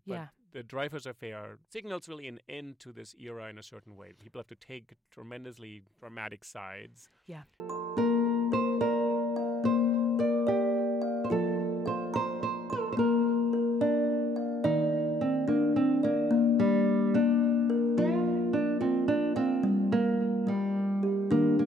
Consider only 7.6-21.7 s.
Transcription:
7.60 7.94 F3 medium
7.60 7.97 A4 medium
7.69 8.25 C6 medium
7.97 8.53 A#3 medium
7.97 8.49 A#4 medium
8.52 9.36 A#4 medium
8.52 8.79 C5 medium
8.81 9.65 A#4 medium
8.81 9.36 D5 medium
9.36 10.20 F5 medium
9.64 10.20 A#3 medium
9.64 10.16 C5 medium
10.19 11.03 A#4 medium
10.19 10.48 D5 medium
10.47 11.27 G4 medium
10.47 11.03 D5 medium
11.02 11.58 F5 medium
11.24 11.31 C5 medium
11.30 12.95 F3 medium
11.30 11.86 F4 medium
11.30 11.87 A4 medium
11.86 12.14 C5 medium
11.86 12.70 F5 medium
12.14 12.42 C5 medium
12.14 12.70 A#5 medium
12.43 12.71 C5 medium
12.70 12.92 A4 medium
12.70 13.26 C6 medium
12.92 12.98 C5 medium
12.97 13.53 A#3 medium
12.97 14.05 A#4 medium
13.53 14.37 A#4 medium
13.81 14.64 D4 medium
13.81 14.37 D5 medium
14.36 14.92 F5 medium
14.64 16.28 D#3 medium
14.64 15.22 D#4 medium
14.64 15.20 D5 medium
15.21 15.48 C4 medium
15.48 15.74 A#3 medium
15.48 16.03 D4 medium
15.76 16.04 C4 medium
16.03 16.61 A#3 medium
16.03 16.59 D5 medium
16.31 16.86 A#3 medium
16.59 17.16 G3 medium
17.14 17.70 A#3 medium
17.14 18.00 D4 medium
17.70 18.25 A#4 medium
17.98 19.61 F3 medium
17.98 18.55 F4 medium
17.98 18.53 F4 medium
18.53 18.81 D4 medium
18.81 19.08 C4 medium
18.81 19.36 F4 medium
19.08 19.36 D4 medium
19.36 19.93 C4 medium
19.36 19.92 F5 medium
19.63 20.19 G3 medium
19.92 20.49 A#3 medium
20.47 21.02 G3 medium
20.47 21.06 G3 medium
21.03 21.58 G4 medium
21.31 21.66 D#3 medium
21.31 21.58 A#3 medium
21.31 21.66 D4 medium
21.59 21.66 A#3 medium

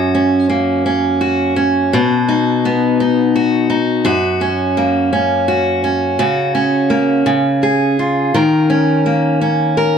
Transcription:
0.00 1.94 F#2 medium
0.00 0.15 C#4 soft
0.00 1.20 F#4 soft
0.15 0.85 C#4 soft
0.49 2.00 A#3 soft
0.86 1.55 C#4 soft
1.21 1.94 F#4 medium
1.56 2.00 C#4 soft
1.93 4.06 B2 medium
1.93 3.35 F#4 soft
2.28 2.99 D#4 soft
2.65 4.14 B3 soft
3.00 3.69 D#4 medium
3.36 4.05 F#4 medium
3.70 4.13 D#4 medium
4.05 6.18 F#2 medium
4.05 5.47 F#4 medium
4.41 5.12 C#4 soft
4.77 6.26 A#3 soft
5.13 5.83 C#4 medium
5.48 6.18 F#4 medium
5.84 6.54 C#4 soft
6.19 7.25 C#3 medium
6.19 7.34 F#4 soft
6.55 7.99 C#4 soft
6.90 7.33 A#3 soft
7.26 8.34 C#3 medium
7.63 8.34 G#4 medium
7.99 8.42 F4 soft
8.34 9.98 D#3 medium
8.34 9.77 A#4 medium
8.70 9.40 C#4 soft
9.06 9.98 A#3 soft
9.41 9.98 C#4 soft
9.77 9.98 A#4 medium

